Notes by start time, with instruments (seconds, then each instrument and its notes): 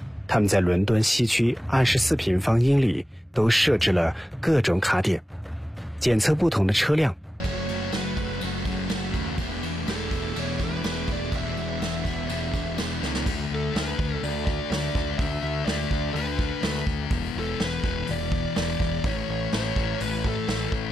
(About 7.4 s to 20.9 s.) Already playing: string machine A3 F#5 E6
7.42 picked electric bass F#1, distorted electric guitar F#2 C#3 F#3, overdriven electric guitar F#3 A3, kick, ride
7.47 overdriven electric guitar C#4 F#4, lead electric guitar C#5
7.68 picked electric bass F#1, distorted electric guitar C#3 F#3, ride
7.92 picked electric bass F#1, distorted electric guitar F#2 C#3 F#3, overdriven electric guitar F#3 A3 C#4 F#4, lead electric guitar B4, snare, ride
8.17 picked electric bass F#1, distorted electric guitar C#3 F#3, kick, ride
8.40 picked electric bass F#1, distorted electric guitar F#2 C#3 F#3, overdriven electric guitar F#3 A3 C#4, ride
8.44 overdriven electric guitar F#4
8.65 picked electric bass F#1, distorted electric guitar C#3 F#3, kick, ride
8.88 picked electric bass F#1, distorted electric guitar F#2 C#3 F#3, overdriven electric guitar F#3 A3 C#4 F#4, snare, ride
9.12 picked electric bass D#2, distorted electric guitar C#3 F#3, kick, ride
9.37 picked electric bass E1, distorted electric guitar E2 B2 E3, overdriven electric guitar E3 B3 D4 G#4, string machine E5 D6, kick, ride
9.63 picked electric bass E1, distorted electric guitar B2 E3, ride
9.86 picked electric bass E1, distorted electric guitar E2 B2 E3, overdriven electric guitar E3 B3 D4, snare, ride
9.90 overdriven electric guitar G#4, lead electric guitar A4
10.10 distorted electric guitar B2 E3, kick, ride
10.33 picked electric bass E1, distorted electric guitar E2 B2 E3, overdriven electric guitar E3 B3, ride
10.37 overdriven electric guitar D4 G#4, lead electric guitar C#5
10.57 distorted electric guitar B2 E3, kick, ride
10.64 lead electric guitar B4
10.82 picked electric bass E1, distorted electric guitar E2 B2 E3, overdriven electric guitar E3 B3 D4 G#4, snare, ride
11.08 distorted electric guitar B2 E3, kick, ride
11.13 lead electric guitar D5
11.32 picked electric bass E1, distorted electric guitar E2 B2 E3, overdriven electric guitar E3 B3 D4 G#4, string machine F#5, kick, ride
11.36 lead electric guitar E5
11.56 picked electric bass E1, distorted electric guitar B2 E3, ride
11.80 picked electric bass E1, distorted electric guitar E2 B2 E3, overdriven electric guitar E3 B3 D4, snare, ride
11.85 overdriven electric guitar G#4
12.04 picked electric bass E1, distorted electric guitar B2 E3, kick, ride
12.27 picked electric bass E1, distorted electric guitar E2 B2 E3, overdriven electric guitar E3 B3, ride
12.31 overdriven electric guitar D4 G#4
12.53 picked electric bass E1, distorted electric guitar B2 E3, kick, ride
12.76 picked electric bass E1, distorted electric guitar E2 B2 E3, overdriven electric guitar E3 B3, snare, ride
12.80 overdriven electric guitar D4 G#4
13.00 picked electric bass C#2, distorted electric guitar B2 E3, snare
13.15 snare
13.25 picked electric bass D2, distorted electric guitar D3 A3 D4, kick, crash
13.51 picked electric bass D2, lead electric guitar A4
13.73 picked electric bass D2, distorted electric guitar D3 A3 D4, snare, open hi-hat
13.77 lead electric guitar B4
13.97 picked electric bass D2, distorted electric guitar A3 D4, kick
14.22 picked electric bass D2, distorted electric guitar D3 A3 D4, lead electric guitar D5, open hi-hat
14.45 lead electric guitar D5, kick
14.71 picked electric bass D2, distorted electric guitar D3 A3 D4, lead electric guitar D5, snare, open hi-hat
14.95 picked electric bass D2, kick
15.18 picked electric bass D2, distorted electric guitar D3 A3 D4, lead electric guitar E5, kick, open hi-hat
15.43 picked electric bass D2, lead electric guitar E5
15.65 picked electric bass D2, distorted electric guitar D3 A3, lead electric guitar D5, snare, open hi-hat
15.70 distorted electric guitar D4
15.91 picked electric bass D2, distorted electric guitar A3 D4, kick
16.13 picked electric bass D2, distorted electric guitar D3 A3 D4, lead electric guitar B4, open hi-hat
16.39 kick
16.61 picked electric bass D2, distorted electric guitar D3 A3 D4, snare, open hi-hat
16.87 picked electric bass D2, kick
17.10 picked electric bass E1, distorted electric guitar E2 B2 E3, kick, open hi-hat
17.35 picked electric bass E1, lead electric guitar A4
17.60 picked electric bass E1, distorted electric guitar E2 B2 E3, snare, open hi-hat
17.64 lead electric guitar B4
17.84 picked electric bass E1, distorted electric guitar B2 E3, kick
18.07 picked electric bass E1, distorted electric guitar E2 B2 E3, lead electric guitar D5, open hi-hat
18.32 kick
18.56 picked electric bass E1, distorted electric guitar E2 B2 E3, lead electric guitar D5, snare, open hi-hat
18.80 picked electric bass E1, kick
19.04 picked electric bass A1, distorted electric guitar A2 E3 A3, lead electric guitar C#5, kick, open hi-hat
19.29 picked electric bass A1, lead electric guitar C#5
19.52 picked electric bass A1, distorted electric guitar A2 E3 A3, lead electric guitar C#5, snare, open hi-hat
19.76 picked electric bass A1, distorted electric guitar E3 A3, kick
20.00 picked electric bass A1, distorted electric guitar A2 E3 A3, lead electric guitar B4, open hi-hat
20.24 lead electric guitar A4, kick
20.48 picked electric bass A1, distorted electric guitar A2 E3 A3, snare, open hi-hat
20.72 picked electric bass A1, kick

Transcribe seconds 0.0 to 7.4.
他们在伦敦西区二十四平方英里都设置了各种卡点，检测不同的车辆。